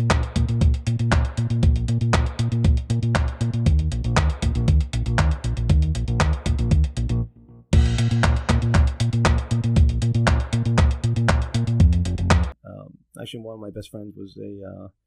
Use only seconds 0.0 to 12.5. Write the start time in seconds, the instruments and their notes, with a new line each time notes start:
0.10 fingered electric bass A#1, kick, clap, closed hi-hat
0.23 closed hi-hat
0.36 fingered electric bass A#2, kick, closed hi-hat
0.49 fingered electric bass A#2, closed hi-hat
0.61 fingered electric bass A#1, kick, closed hi-hat
0.74 closed hi-hat
0.87 fingered electric bass A#2, closed hi-hat
0.99 fingered electric bass A#2, closed hi-hat
1.12 fingered electric bass A#1, kick, clap, closed hi-hat
1.25 closed hi-hat
1.37 fingered electric bass A#2, closed hi-hat
1.50 fingered electric bass A#2, closed hi-hat
1.63 fingered electric bass A#1, kick, closed hi-hat
1.76 closed hi-hat
1.88 fingered electric bass A#2, closed hi-hat
2.01 fingered electric bass A#2, closed hi-hat
2.14 fingered electric bass A#1, kick, clap, closed hi-hat
2.26 closed hi-hat
2.39 fingered electric bass A#2, closed hi-hat
2.52 fingered electric bass A#2, closed hi-hat
2.64 fingered electric bass A#1, kick, closed hi-hat
2.77 closed hi-hat
2.90 fingered electric bass A#2, closed hi-hat
3.02 fingered electric bass A#2, closed hi-hat
3.15 fingered electric bass A#1, kick, clap, closed hi-hat
3.28 closed hi-hat
3.41 fingered electric bass A#2, closed hi-hat
3.53 fingered electric bass A#2, closed hi-hat
3.66 fingered electric bass D#2, kick, closed hi-hat
3.79 closed hi-hat
3.91 fingered electric bass A#1, closed hi-hat
4.04 fingered electric bass A#1, closed hi-hat
4.17 fingered electric bass D#2, kick, clap, closed hi-hat
4.30 closed hi-hat
4.42 fingered electric bass A#1, kick, closed hi-hat
4.55 fingered electric bass A#1, closed hi-hat
4.68 fingered electric bass D#2, kick, closed hi-hat
4.81 closed hi-hat
4.93 fingered electric bass A#1, closed hi-hat
5.06 fingered electric bass A#1, closed hi-hat
5.19 fingered electric bass D#2, kick, clap, closed hi-hat
5.31 closed hi-hat
5.44 fingered electric bass A#1, closed hi-hat
5.57 fingered electric bass A#1, closed hi-hat
5.70 fingered electric bass D#2, kick, closed hi-hat
5.82 closed hi-hat
5.95 fingered electric bass A#1, closed hi-hat
6.08 fingered electric bass A#1, closed hi-hat
6.20 fingered electric bass D#2, kick, clap, closed hi-hat
6.33 closed hi-hat
6.46 fingered electric bass A#1, kick, closed hi-hat
6.59 fingered electric bass A#1, closed hi-hat
6.71 fingered electric bass D#2, kick, closed hi-hat
6.84 closed hi-hat
6.97 fingered electric bass A#1, closed hi-hat
7.09 fingered electric bass A#1, closed hi-hat
7.73 fingered electric bass A#1, kick, closed hi-hat, crash
7.86 closed hi-hat
7.98 fingered electric bass A#2, closed hi-hat
8.11 fingered electric bass A#2, closed hi-hat
8.24 fingered electric bass A#1, kick, clap, closed hi-hat
8.36 closed hi-hat
8.49 fingered electric bass A#2, kick, clap, closed hi-hat
8.62 fingered electric bass A#2, closed hi-hat
8.75 fingered electric bass A#1, kick, clap, closed hi-hat
8.87 closed hi-hat
9.00 fingered electric bass A#2, closed hi-hat
9.13 fingered electric bass A#2, closed hi-hat
9.25 fingered electric bass A#1, kick, clap, closed hi-hat
9.38 closed hi-hat
9.51 fingered electric bass A#2, closed hi-hat
9.64 fingered electric bass A#2, closed hi-hat
9.76 fingered electric bass A#1, kick, closed hi-hat
9.89 closed hi-hat
10.02 fingered electric bass A#2, closed hi-hat
10.15 fingered electric bass A#2, closed hi-hat
10.27 fingered electric bass A#1, kick, clap, closed hi-hat
10.40 closed hi-hat
10.53 fingered electric bass A#2, closed hi-hat
10.65 fingered electric bass A#2, closed hi-hat
10.78 fingered electric bass A#1, kick, clap, closed hi-hat
10.91 closed hi-hat
11.04 fingered electric bass A#2, closed hi-hat
11.16 fingered electric bass A#2, closed hi-hat
11.29 fingered electric bass A#1, kick, clap, closed hi-hat
11.42 closed hi-hat
11.54 fingered electric bass A#2, closed hi-hat
11.67 fingered electric bass A#2, closed hi-hat
11.80 fingered electric bass F2, kick, closed hi-hat
11.93 closed hi-hat
12.05 fingered electric bass F1, closed hi-hat
12.18 fingered electric bass F1, closed hi-hat
12.31 fingered electric bass F2, kick, clap, closed hi-hat
12.43 closed hi-hat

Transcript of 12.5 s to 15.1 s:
Um, actually, one of my best friends was a uh,